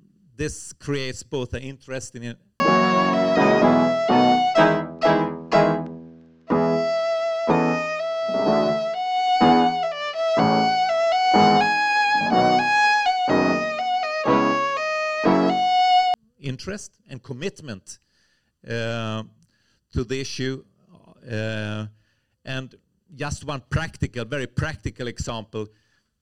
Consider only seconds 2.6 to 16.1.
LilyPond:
<<
  \new Staff \with { instrumentName = "Violin" } { \time 4/4 \key e \major \tempo 4 = 124 cis''4 e''8 dis''8 e''4 fis''4 | e''8 r8 e''8 r8 e''8 r4. | e''2 dis''4 e''4~ | e''4 fis''4.~ fis''16. e''32 d''8 e''8 |
fis''4 e''8 fis''4 gis''4. | fis''8 gis''4 fis''8 dis''4 fis''8 dis''8 | cis''4 dis''4 e''8 fis''4. | }
  \new Staff \with { instrumentName = "String section" } { \time 4/4 \key e \major <ais e' fis'>4. <ais e' fis'>8 <b e' gis'>8 r8 <b dis' a'>8 r8 | <dis' e' gis'>8 r8 <dis' e' gis'>8 r8 <dis' e' gis'>8 r4. | r1 | r1 |
r1 | r1 | <cis' e' b'>8 r4. <e' fis' ais'>8 r4. | }
  \new Staff \with { instrumentName = "Grand piano" } { \clef bass \time 4/4 \key e \major <fis, e fis ais cis' fis'>4. <cis, cis e ais cis' fis'>8 <b,, b, e gis b gis'>8 r8 <b,, b, dis a b fis'>8 r8 | <dis e gis>8 r8 <dis e gis>8 r8 <dis e gis>8 r4. | <e, e gis b gis'>8 r4. <e, e b cis' a'>8 r4 r32 b,,32 c,32 cis,32 | <d, d e a d' fis'>8 r4. <e, e b d' gis'>8 r4. |
<a,, a, e a cis' gis'>8 r4. <gis,, gis, e gis b gis'>8 r4 r32 gis,,32 a,,32 ais,,32 | <b,, b, dis fis b fis'>8 r4. <fis,, fis, dis fis b fis'>8 r4. | <cis, cis gis b e'>8 r4. <fis, cis fis ais e'>8 r4. | }
  \new Staff \with { instrumentName = "Double bass" } { \clef bass \time 4/4 \key e \major fis,,4. cis,8 b,,8 r8 b,,8 r8 | e,8 r8 e,8 r8 e,8 r4. | e,8 r4. e,8 r4 c,8 | d,8 r4. e,8 r4. |
a,,8 r4. gis,,8 r4 a,,8 | b,,8 r4. fis,,8 r4. | cis,8 r4. fis,,8 r4. | }
>>